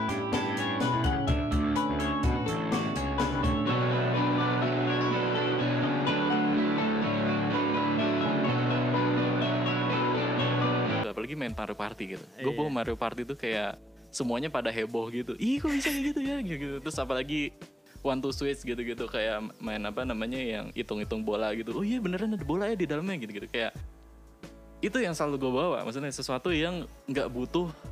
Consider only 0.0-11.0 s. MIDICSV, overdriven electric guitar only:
0, 0, Header, 1, 2, 480
1, 0, Start_track
1, 0, Tempo, 478469
1, 1287, Time_signature, 5, 2, 24, 8
1, 11071, End_track
2, 0, Start_track
2, 0, Title_t, "Overdriven electric guitar"
2, 0, Program_c, 0, 29
2, 3674, Note_on_c, 0, 47, 92
2, 3681, Note_on_c, 0, 54, 81
2, 3686, Note_on_c, 0, 59, 88
2, 3695, Note_on_c, 0, 62, 107
2, 4153, Note_off_c, 0, 47, 0
2, 4165, Note_on_c, 0, 47, 76
2, 4171, Note_off_c, 0, 54, 0
2, 4175, Note_on_c, 0, 54, 80
2, 4176, Note_off_c, 0, 59, 0
2, 4180, Note_on_c, 0, 59, 84
2, 4181, Note_off_c, 0, 62, 0
2, 4185, Note_on_c, 0, 62, 86
2, 4398, Note_off_c, 0, 62, 0
2, 4402, Note_on_c, 0, 62, 79
2, 4410, Note_off_c, 0, 59, 0
2, 4414, Note_on_c, 0, 59, 71
2, 4418, Note_off_c, 0, 54, 0
2, 4422, Note_on_c, 0, 54, 54
2, 4621, Note_off_c, 0, 47, 0
2, 4633, Note_off_c, 0, 54, 0
2, 4633, Note_on_c, 0, 47, 82
2, 4637, Note_on_c, 0, 54, 85
2, 4645, Note_off_c, 0, 59, 0
2, 4649, Note_on_c, 0, 59, 82
2, 4651, Note_off_c, 0, 62, 0
2, 4655, Note_on_c, 0, 62, 86
2, 5114, Note_off_c, 0, 47, 0
2, 5126, Note_on_c, 0, 47, 104
2, 5130, Note_off_c, 0, 54, 0
2, 5134, Note_on_c, 0, 54, 102
2, 5136, Note_off_c, 0, 59, 0
2, 5140, Note_on_c, 0, 59, 103
2, 5142, Note_off_c, 0, 62, 0
2, 5146, Note_on_c, 0, 62, 115
2, 5360, Note_off_c, 0, 62, 0
2, 5364, Note_on_c, 0, 62, 67
2, 5366, Note_off_c, 0, 59, 0
2, 5370, Note_on_c, 0, 59, 63
2, 5379, Note_off_c, 0, 54, 0
2, 5383, Note_on_c, 0, 54, 56
2, 5593, Note_off_c, 0, 47, 0
2, 5605, Note_on_c, 0, 47, 99
2, 5610, Note_off_c, 0, 54, 0
2, 5613, Note_off_c, 0, 59, 0
2, 5614, Note_on_c, 0, 54, 102
2, 5617, Note_on_c, 0, 59, 111
2, 5618, Note_off_c, 0, 62, 0
2, 5622, Note_on_c, 0, 62, 107
2, 6072, Note_off_c, 0, 47, 0
2, 6088, Note_on_c, 0, 50, 83
2, 6096, Note_off_c, 0, 54, 0
2, 6100, Note_on_c, 0, 54, 91
2, 6102, Note_off_c, 0, 59, 0
2, 6106, Note_off_c, 0, 62, 0
2, 6106, Note_on_c, 0, 57, 100
2, 6110, Note_on_c, 0, 62, 88
2, 6550, Note_off_c, 0, 50, 0
2, 6562, Note_on_c, 0, 50, 73
2, 6566, Note_off_c, 0, 54, 0
2, 6570, Note_on_c, 0, 54, 73
2, 6572, Note_off_c, 0, 57, 0
2, 6576, Note_on_c, 0, 57, 91
2, 6577, Note_off_c, 0, 62, 0
2, 6581, Note_on_c, 0, 62, 87
2, 6791, Note_off_c, 0, 62, 0
2, 6795, Note_on_c, 0, 62, 71
2, 6809, Note_off_c, 0, 57, 0
2, 6810, Note_off_c, 0, 54, 0
2, 6813, Note_on_c, 0, 57, 71
2, 6814, Note_on_c, 0, 54, 57
2, 7032, Note_off_c, 0, 50, 0
2, 7042, Note_off_c, 0, 54, 0
2, 7044, Note_on_c, 0, 50, 87
2, 7046, Note_on_c, 0, 54, 84
2, 7055, Note_off_c, 0, 57, 0
2, 7059, Note_on_c, 0, 57, 86
2, 7060, Note_off_c, 0, 62, 0
2, 7064, Note_on_c, 0, 62, 91
2, 7516, Note_off_c, 0, 50, 0
2, 7520, Note_off_c, 0, 54, 0
2, 7528, Note_on_c, 0, 50, 103
2, 7532, Note_on_c, 0, 54, 99
2, 7536, Note_off_c, 0, 57, 0
2, 7537, Note_off_c, 0, 62, 0
2, 7540, Note_on_c, 0, 57, 109
2, 7549, Note_on_c, 0, 62, 102
2, 7757, Note_off_c, 0, 62, 0
2, 7769, Note_on_c, 0, 62, 74
2, 7776, Note_off_c, 0, 54, 0
2, 7779, Note_off_c, 0, 57, 0
2, 7783, Note_on_c, 0, 57, 72
2, 7788, Note_on_c, 0, 54, 61
2, 8001, Note_off_c, 0, 50, 0
2, 8006, Note_off_c, 0, 54, 0
2, 8013, Note_on_c, 0, 50, 97
2, 8018, Note_on_c, 0, 54, 101
2, 8022, Note_off_c, 0, 57, 0
2, 8022, Note_off_c, 0, 62, 0
2, 8026, Note_on_c, 0, 57, 110
2, 8034, Note_on_c, 0, 62, 98
2, 8475, Note_off_c, 0, 50, 0
2, 8478, Note_off_c, 0, 54, 0
2, 8486, Note_off_c, 0, 62, 0
2, 8491, Note_on_c, 0, 47, 88
2, 8501, Note_on_c, 0, 54, 98
2, 8505, Note_off_c, 0, 57, 0
2, 8509, Note_on_c, 0, 59, 88
2, 8516, Note_on_c, 0, 62, 101
2, 8961, Note_off_c, 0, 47, 0
2, 8964, Note_off_c, 0, 54, 0
2, 8974, Note_on_c, 0, 47, 76
2, 8977, Note_off_c, 0, 62, 0
2, 8977, Note_on_c, 0, 54, 73
2, 8984, Note_off_c, 0, 59, 0
2, 8988, Note_on_c, 0, 59, 71
2, 8989, Note_on_c, 0, 62, 80
2, 9193, Note_off_c, 0, 62, 0
2, 9205, Note_on_c, 0, 62, 73
2, 9217, Note_off_c, 0, 59, 0
2, 9219, Note_off_c, 0, 54, 0
2, 9221, Note_on_c, 0, 59, 64
2, 9231, Note_on_c, 0, 54, 58
2, 9441, Note_off_c, 0, 47, 0
2, 9447, Note_off_c, 0, 54, 0
2, 9453, Note_on_c, 0, 47, 86
2, 9458, Note_off_c, 0, 62, 0
2, 9459, Note_on_c, 0, 54, 86
2, 9465, Note_off_c, 0, 59, 0
2, 9469, Note_on_c, 0, 59, 91
2, 9470, Note_on_c, 0, 62, 80
2, 9915, Note_off_c, 0, 47, 0
2, 9922, Note_off_c, 0, 54, 0
2, 9927, Note_on_c, 0, 47, 94
2, 9934, Note_on_c, 0, 54, 111
2, 9937, Note_off_c, 0, 59, 0
2, 9939, Note_off_c, 0, 62, 0
2, 9941, Note_on_c, 0, 59, 110
2, 9951, Note_on_c, 0, 62, 105
2, 10164, Note_off_c, 0, 62, 0
2, 10176, Note_on_c, 0, 62, 73
2, 10179, Note_off_c, 0, 59, 0
2, 10183, Note_on_c, 0, 59, 74
2, 10185, Note_off_c, 0, 54, 0
2, 10197, Note_on_c, 0, 54, 62
2, 10399, Note_off_c, 0, 47, 0
2, 10411, Note_off_c, 0, 54, 0
2, 10412, Note_on_c, 0, 47, 95
2, 10423, Note_on_c, 0, 54, 100
2, 10426, Note_off_c, 0, 62, 0
2, 10427, Note_off_c, 0, 59, 0
2, 10431, Note_on_c, 0, 59, 107
2, 10438, Note_on_c, 0, 62, 107
2, 10874, Note_off_c, 0, 47, 0
2, 10880, Note_off_c, 0, 54, 0
2, 10888, Note_off_c, 0, 62, 0
2, 10895, Note_on_c, 0, 45, 92
2, 10898, Note_on_c, 0, 52, 84
2, 10908, Note_on_c, 0, 55, 87
2, 10911, Note_off_c, 0, 59, 0
2, 10915, Note_on_c, 0, 61, 96
2, 10915, Note_on_c, 0, 64, 89
2, 11071, Note_off_c, 0, 45, 0
2, 11071, Note_off_c, 0, 52, 0
2, 11071, Note_off_c, 0, 55, 0
2, 11071, Note_off_c, 0, 61, 0
2, 11071, Note_off_c, 0, 64, 0
2, 11071, End_track
0, 0, End_of_file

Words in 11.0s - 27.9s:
Apalagi main Mario Party gitu. Gue bawa Mario Party tuh kayak semuanya pada heboh gitu. Ih kok bisa kayak gitu ya? Gitu. Terus apalagi one to switch gitu-gitu kayak main apa namanya yang hitung-hitung bola gitu. Oh iya beneran ada bola ya di dalamnya gitu-gitu kayak itu yang selalu gue bawa maksudnya sesuatu yang nggak butuh